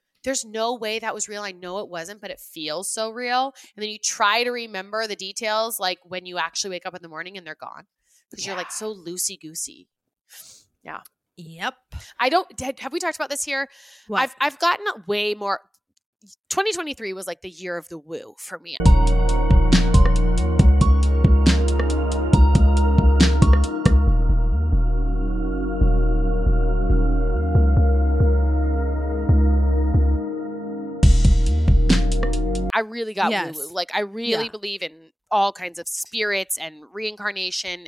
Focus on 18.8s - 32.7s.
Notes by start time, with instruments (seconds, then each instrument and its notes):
Already playing: synth texture F3 C#5 F#5, ambient pad F3 C#4 D#4 A#4
18.86 808-style bass D#1, synth bell A#5, kick, closed hi-hat
19.07 closed hi-hat
19.29 closed hi-hat
19.51 808-style bass D#1, kick
19.73 snare, closed hi-hat
19.94 808-style bass D#1, synth bell C6, kick, closed hi-hat
20.05 cross-stick
20.16 closed hi-hat
20.38 808-style bass D#2, closed hi-hat
20.59 808-style bass C#2, ambient pad G#3 C#4 D#4 F4, synth texture D#4 A#4 F5, kick, closed hi-hat
20.81 808-style bass C#2, synth bell C#6, kick, closed hi-hat
21.03 closed hi-hat
21.24 808-style bass C#2, kick
21.46 snare, closed hi-hat
21.68 closed hi-hat
21.80 cross-stick
21.90 closed hi-hat
22.12 closed hi-hat
22.33 808-style bass C#2, synth bell A#5, kick, closed hi-hat
22.55 808-style bass C#2, kick, closed hi-hat
22.77 closed hi-hat
22.98 808-style bass C#2, kick
23.20 snare, closed hi-hat
23.42 808-style bass C#2, synth bell C#6, kick, closed hi-hat
23.53 cross-stick
23.64 closed hi-hat
23.85 808-style bass C#2, kick, cross-stick, closed hi-hat
24.07 808-style bass D#1, ambient pad F#3 C#4 D#4 A#4 F5, synth texture C#4 F#4 F5
24.29 808-style bass D#1
24.51 808-style bass D#2
24.73 808-style bass D#1
25.49 808-style bass F#1
25.81 808-style bass D#1
26.46 808-style bass D#1
26.90 808-style bass D#1
27.33 808-style bass D#2
27.55 808-style bass C#2, ambient pad G#3 D#4, synth texture D#4 A#4
27.77 808-style bass C#2
28.20 808-style bass C#2
29.29 808-style bass C#2
29.94 808-style bass C#2
31.03 808-style bass D#1, ambient pad F#3 C#4 D#4 A#4 F5, kick, closed hi-hat, crash
31.25 808-style bass D#1, kick, closed hi-hat
31.46 808-style bass D#2, closed hi-hat
31.68 808-style bass D#1, kick
31.90 snare, closed hi-hat
32.12 closed hi-hat
32.23 cross-stick
32.33 closed hi-hat
32.44 808-style bass F#1
32.55 closed hi-hat